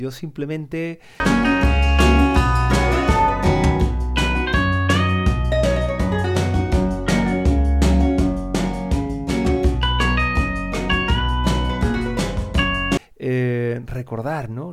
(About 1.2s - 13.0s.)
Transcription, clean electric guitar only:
1.26 1.44 C#4 loud
1.45 1.63 D#4 loud
1.63 1.97 C#4 loud
1.99 2.37 C#4 medium
2.36 3.41 B3 loud
4.17 4.47 B4 medium
4.47 4.54 C5 medium
4.54 4.89 C#5 medium
4.89 6.50 D#5 medium
9.83 10.01 B4 medium
10.00 10.17 C#5 medium
10.17 10.87 D#5 loud
10.90 11.08 C#5 medium
11.08 12.14 B4 medium
12.59 12.97 C#5 medium

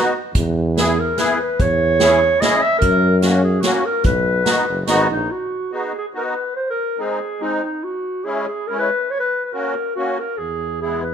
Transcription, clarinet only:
0.00 0.18 F#4 medium
0.81 1.01 G#4 medium
0.99 1.21 A#4 medium
1.19 1.41 B4 medium
1.43 1.62 B4 medium
1.61 2.42 C#5 loud
2.41 2.64 D#5 medium
2.63 2.78 E5 medium
2.79 3.18 A#4 medium
3.43 3.63 G#4 medium
3.61 3.87 F#4 medium
3.86 4.05 A#4 medium
4.05 4.84 B4 medium
5.11 5.33 D#4 medium
5.31 5.73 F#4 medium
5.74 5.94 G#4 medium
5.98 6.06 G#4 medium
6.17 6.25 A#4 medium
6.26 6.55 B4 medium
6.56 6.67 C5 medium
6.70 7.02 A#4 medium
7.01 7.44 G#4 medium
7.42 7.64 D#4 medium
7.64 7.86 D#4 medium
7.84 8.26 F#4 medium
8.25 8.47 G#4 medium
8.48 8.69 G#4 medium
8.68 8.78 A#4 medium
8.79 9.12 B4 medium
9.11 9.19 C#5 medium
9.20 9.44 B4 medium
9.44 9.55 B4 medium
9.53 9.96 A#4 medium
9.96 10.21 F#4 medium
10.20 10.39 A#4 medium
10.38 10.81 G#4 medium
10.81 11.03 G#4 medium
11.03 11.14 B4 medium

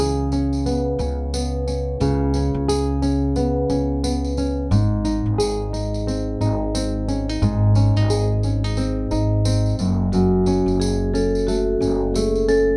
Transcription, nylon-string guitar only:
0.00 2.00 C#3 medium
0.00 0.10 E3 medium
0.00 0.31 C#4 medium
0.00 2.68 G#4 medium
0.33 0.99 C#4 medium
0.66 1.33 B3 medium
1.00 1.66 C#4 medium
1.34 3.35 B3 medium
1.68 2.34 C#4 medium
2.01 4.72 C#3 medium
2.35 3.01 C#4 medium
2.68 5.38 G#4 medium
3.02 3.69 C#4 medium
3.36 4.03 B3 medium
3.70 4.37 C#4 medium
4.04 4.80 B3 medium
4.38 4.80 C#4 medium
4.71 7.41 G#2 medium
5.05 5.72 D#4 medium
5.38 8.09 G#4 medium
5.73 6.40 D#4 medium
6.07 6.73 C4 medium
6.41 7.08 D#4 medium
6.75 8.76 C4 medium
7.08 7.29 C#4 medium
7.29 7.75 D#4 soft
7.42 9.79 G#2 medium
7.76 7.97 C#4 medium
7.97 8.44 D#4 soft
8.10 9.87 G#4 medium
8.44 8.64 C#4 medium
8.64 9.10 D#4 soft
8.77 9.44 C4 medium
9.11 9.87 D#4 medium
9.45 9.87 C4 medium
9.79 10.12 F#2 medium
10.13 12.76 F#2 medium
10.47 11.14 C#4 medium
11.14 11.81 C#4 medium
11.48 12.15 A3 medium
11.81 12.48 C#4 medium
12.16 12.76 A3 medium
12.48 12.76 C#4 medium

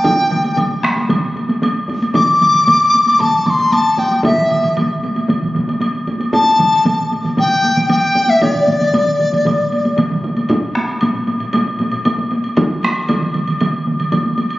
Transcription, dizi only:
0.00 0.57 G5 medium
2.14 3.21 D6 medium
3.20 3.48 A5 medium
3.46 3.74 C6 medium
3.46 3.51 D6 medium
3.72 4.00 A5 medium
3.99 4.24 G5 medium
4.24 4.73 E5 medium
6.34 7.08 A5 medium
7.40 7.87 G5 medium
7.91 8.31 G5 medium
8.30 8.44 E5 medium
8.43 9.98 D5 medium

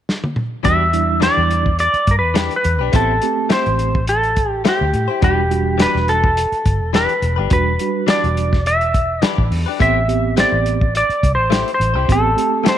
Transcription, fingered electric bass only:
0.65 1.27 E2 medium
1.37 1.87 E2 medium
1.94 muted fingered electric bass stroke soft
2.07 2.23 G2 medium
2.23 2.48 E2 medium
2.65 2.81 E2 medium
2.81 2.92 B1 medium
2.93 3.18 A1 medium
3.66 4.65 A1 medium
4.81 4.92 D2 medium
4.94 5.07 A2 medium
5.23 5.85 E1 loud
5.95 6.44 E1 medium
6.52 muted fingered electric bass stroke soft
6.66 6.80 G1 medium
6.80 7.05 E1 medium
7.22 7.38 E1 medium
7.38 7.50 G1 medium
7.51 7.76 E1 medium
8.24 9.22 E1 medium
9.38 9.50 A1 medium
9.51 9.64 E2 medium
9.81 10.43 A1 medium
10.52 11.02 A1 medium
11.09 muted fingered electric bass stroke soft
11.23 11.37 C2 medium
11.37 11.62 A1 medium
11.80 11.95 A1 medium
11.95 12.06 C2 medium
12.09 12.34 A1 medium

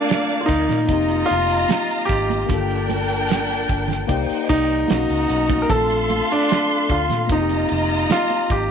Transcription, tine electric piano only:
0.00 0.84 A3 medium
0.00 0.86 C4 medium
0.00 0.88 F4 medium
0.00 0.87 D5 medium
0.85 2.44 A#3 medium
0.85 2.45 C4 medium
0.90 2.46 D#4 medium
0.90 2.48 G4 medium
2.46 4.05 A#3 medium
2.46 4.06 D4 medium
2.51 4.07 F4 medium
2.51 4.08 A4 medium
4.08 4.87 A#3 medium
4.08 4.89 D#4 medium
4.08 4.91 G4 medium
4.08 4.89 D5 medium
4.88 5.69 A#3 medium
4.88 5.70 C#4 medium
4.88 5.70 D#4 medium
4.88 5.71 F#4 medium
5.67 7.26 A3 medium
5.67 7.27 C4 medium
5.73 7.28 D4 medium
5.73 7.30 F4 medium
7.27 8.70 A#3 medium
7.27 8.70 C4 medium
7.32 8.70 D#4 medium
7.32 7.39 F4 medium
7.42 8.70 G4 medium

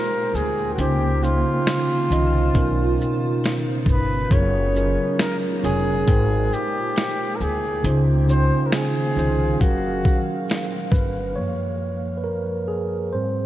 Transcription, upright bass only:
0.34 0.74 D2 medium
0.78 1.42 C#2 medium
2.10 2.51 C2 medium
2.55 2.95 B1 medium
3.86 4.27 G1 medium
4.31 4.95 F#1 loud
5.64 6.04 F1 medium
6.08 6.48 G#1 medium
7.40 7.81 D2 medium
7.84 8.48 C#2 loud
9.16 9.61 C2 medium
9.61 10.01 F#1 medium
10.92 11.33 G1 medium

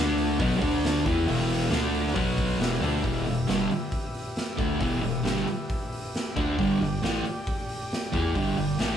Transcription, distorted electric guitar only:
0.00 0.39 D3 medium
0.00 0.40 A3 medium
0.00 0.40 D4 medium
0.39 0.61 B2 medium
0.39 0.61 F#3 loud
0.39 0.62 B3 loud
0.61 1.04 D3 medium
0.61 1.05 A3 loud
0.61 1.05 D4 medium
1.05 1.27 E3 loud
1.05 1.27 B3 medium
1.05 1.28 E4 loud
1.26 1.70 E2 loud
1.26 1.70 B2 loud
1.26 1.71 E3 loud
1.70 2.14 D3 medium
1.70 2.14 A3 medium
1.70 2.15 D4 medium
2.14 2.58 B2 medium
2.14 2.59 F#3 medium
2.14 2.59 B3 loud
2.59 2.81 E2 medium
2.59 2.81 B2 medium
2.59 2.81 E3 medium
2.81 3.03 D3 loud
2.81 3.03 A3 loud
2.81 3.04 D4 loud
3.03 3.24 E2 loud
3.03 3.25 B2 loud
3.03 3.26 E3 loud
3.25 3.43 E2 medium
3.25 3.44 B2 medium
3.47 3.69 G2 medium
3.47 3.69 D3 loud
3.47 3.70 G3 medium
4.57 4.79 D3 loud
4.57 4.80 A3 loud
4.57 4.80 D4 loud
4.79 5.00 E2 loud
4.79 5.01 B2 loud
4.79 5.03 E3 loud
5.01 5.20 E2 medium
5.01 5.20 B2 medium
5.23 5.46 G2 loud
5.23 5.46 D3 medium
5.23 5.46 G3 medium
6.36 6.57 D3 medium
6.36 6.58 A3 medium
6.36 6.58 D4 loud
6.57 6.79 G2 loud
6.57 6.79 D3 loud
6.57 6.80 G3 loud
6.80 6.98 G2 medium
6.80 6.98 D3 medium
7.03 7.24 A2 medium
7.03 7.24 E3 medium
7.03 7.24 A3 loud
8.12 8.34 E3 medium
8.12 8.34 B3 loud
8.12 8.35 E4 medium
8.35 8.56 G2 loud
8.35 8.56 D3 loud
8.35 8.57 G3 loud
8.57 8.75 G2 medium
8.57 8.75 D3 medium
8.79 8.97 A2 medium
8.79 8.97 E3 medium
8.79 8.97 A3 loud

